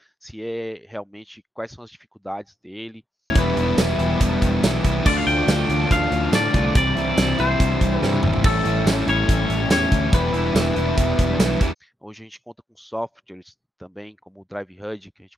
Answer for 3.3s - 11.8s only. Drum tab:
CC |----------------|x---------------|----------------|x---------------|
HH |x-x-x-x-x-x-x-x-|--x-x-x-x-x-x-x-|x-x-x-x-x-x-----|--x-x-x-x-x-x-x-|
TB |----x-------x---|----x-------x---|----x-----------|----x-------x---|
SD |----o-------o---|----o-------o---|----o-------o---|----o-------o---|
T1 |----------------|----------------|-------------o--|----------------|
T2 |----------------|----------------|--------------o-|----------------|
FT |----------------|----------------|---------------o|----------------|
BD |o-------o-o---o-|o-------o-----o-|o-------o-o-----|o-------o-----o-|

CC |----------------|
HH |x-x-x-x-x-x-x-x-|
TB |----x-------x---|
SD |----o-------o---|
T1 |----------------|
T2 |----------------|
FT |----------------|
BD |o-------o-o---o-|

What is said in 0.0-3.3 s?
se é realmente quais são as dificuldades dele.